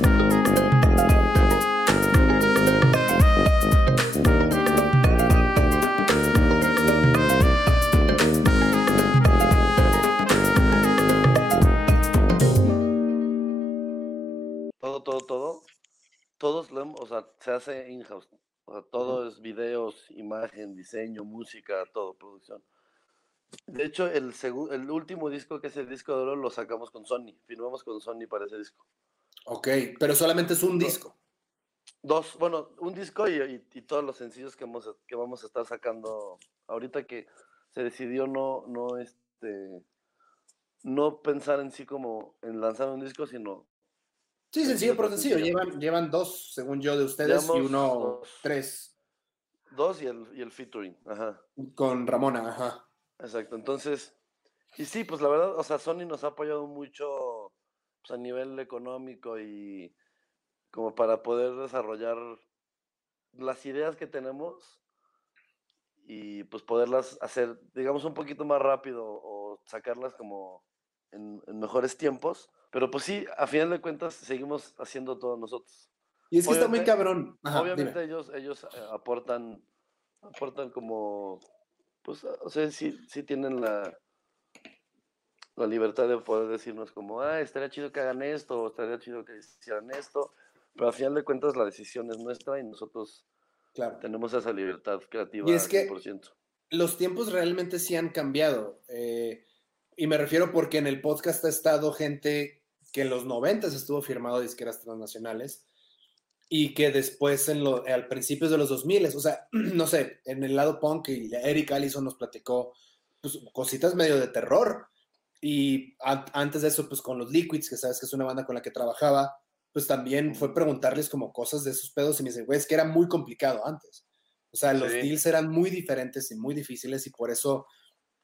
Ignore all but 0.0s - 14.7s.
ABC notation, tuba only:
X:1
M:4/4
L:1/16
Q:"Swing 16ths" 1/4=114
K:Eb
V:1 name="Tuba" clef=bass
A,,,3 G,,,2 z F,,,4 G,,,2 z2 G,,,2 | A,,,3 A,,,4 F,,, z G,,, z A,,, z A,,, z D,, | E,,3 D,,2 z B,,,4 D,,2 z2 D,,2 | E,,3 E,,4 C,,2 z3 D,,2 E,,2 |
A,,,3 G,,,2 z F,,,4 G,,,2 z2 G,,,2 | A,,,3 A,,,4 F,,,2 z3 G,,,2 A,,,2 | z16 |]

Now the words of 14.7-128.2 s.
todo, todo, todo, todos lo hemos- o sea, se hace in-house. O sea, todo es videos, imagen, diseño, música, todo, producción. De hecho, el, el último disco, que es el disco de oro, lo sacamos con Sony. Firmamos con Sony para ese disco. Ok, pero solamente es un disco. Dos, bueno, un disco y, y- y todos los sencillos que, hemos, que vamos a estar sacando ahorita que se decidió no, no, este, no pensar en sí como en lanzar un disco, sino Sí, sencillo, pero Sencillo. Llevan, llevan dos, según yo, de ustedes y uno, dos. tres, dos y el, y el featuring. Ajá, con Ramona, ajá. exacto. Entonces, y sí, pues la verdad, o sea, Sony nos ha apoyado mucho pues, a nivel económico y como para poder desarrollar las ideas que tenemos y pues poderlas hacer, digamos, un poquito más rápido o sacarlas como en, en mejores tiempos. Pero pues sí, a final de cuentas seguimos haciendo todo nosotros. Y es que está muy Obviamente- cabrón. Ajá, Obviamente dime. ellos, ellos eh, aportan, aportan como, pues, o sea, sí, sí tienen la, la libertad de poder decirnos como, ah, estaría chido que hagan esto, o estaría chido que hicieran esto, pero al final de cuentas la decisión es nuestra y nosotros Claro. tenemos esa libertad creativa Y es que- al 100%. los tiempos realmente sí han cambiado. eh, y me refiero porque en el podcast ha estado gente que en los 90 estuvo firmado a disqueras transnacionales y que después, en lo, al principios de los 2000, o sea, no sé, en el lado punk, y Eric Allison nos platicó pues, cositas medio de terror. Y an- antes de eso, pues con los Liquids, que sabes que es una banda con la que trabajaba, pues también fue preguntarles como cosas de esos pedos y me dicen, güey, es que era muy complicado antes. O sea, los deals eran muy diferentes y muy difíciles y por eso